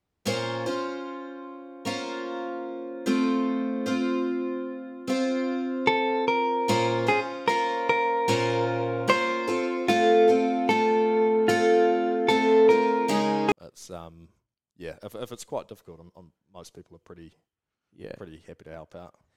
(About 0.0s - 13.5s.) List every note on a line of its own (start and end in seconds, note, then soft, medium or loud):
0.26 0.65 A#2 medium
0.26 0.66 A#3 medium
0.26 0.66 C#4 medium
0.26 0.65 F4 medium
0.26 0.65 C5 medium
0.66 1.85 C#4 soft
0.66 1.86 F4 soft
0.66 1.87 C5 soft
1.85 3.06 A#3 soft
1.85 3.06 C#4 soft
1.85 3.06 F4 medium
1.85 3.06 C5 medium
3.06 3.87 A3 medium
3.06 3.88 C4 medium
3.06 3.86 F4 medium
3.06 3.85 C5 medium
3.86 5.07 C4 soft
3.86 5.09 F4 soft
3.86 5.09 C5 soft
5.08 6.69 C4 medium
5.08 6.69 F4 soft
5.08 6.69 C5 medium
5.87 6.24 A4 medium
6.28 7.08 A#4 medium
6.68 7.08 A#2 medium
6.68 7.08 A#3 medium
6.68 7.08 C#4 medium
6.68 7.07 F4 medium
6.68 7.05 C5 medium
7.07 7.48 C#4 soft
7.07 7.48 F4 soft
7.07 7.19 G#4 medium
7.07 7.47 C5 soft
7.48 8.27 A#3 soft
7.48 8.28 C#4 soft
7.48 8.28 F4 soft
7.48 7.88 A#4 medium
7.48 8.29 C5 soft
7.89 9.09 A#4 medium
8.28 9.08 A#2 medium
8.28 9.06 A#3 medium
8.28 9.07 C#4 medium
8.28 9.09 F4 medium
8.28 9.09 C5 medium
9.08 9.48 A#3 medium
9.08 9.48 C#4 soft
9.08 9.47 F4 medium
9.08 9.47 C5 medium
9.48 9.88 C4 soft
9.48 9.88 F4 soft
9.48 9.88 A4 soft
9.88 10.28 A3 medium
9.88 10.29 C4 medium
9.88 10.28 F4 medium
9.88 10.27 A4 medium
10.28 10.69 C4 soft
10.28 10.69 F4 soft
10.28 10.68 A4 soft
10.69 11.48 A3 soft
10.69 11.48 C4 soft
10.69 11.48 F4 soft
10.69 11.48 A4 medium
11.49 12.28 A3 medium
11.49 12.28 C4 medium
11.49 12.29 F4 medium
11.49 12.29 A4 medium
12.29 12.69 A3 medium
12.29 12.69 C4 medium
12.29 12.69 F4 medium
12.29 12.70 A4 medium
12.69 13.09 C4 soft
12.69 13.09 F4 soft
12.69 13.48 A#4 medium
13.08 13.49 C#3 medium
13.08 13.49 G#3 medium
13.08 13.49 C#4 medium
13.08 13.48 D#4 medium
13.08 13.47 G#4 medium
13.49 13.52 G#4 soft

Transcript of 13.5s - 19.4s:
It's um yeah, if if it's quite difficult, i I'm, most people are pretty yeah pretty happy to help out.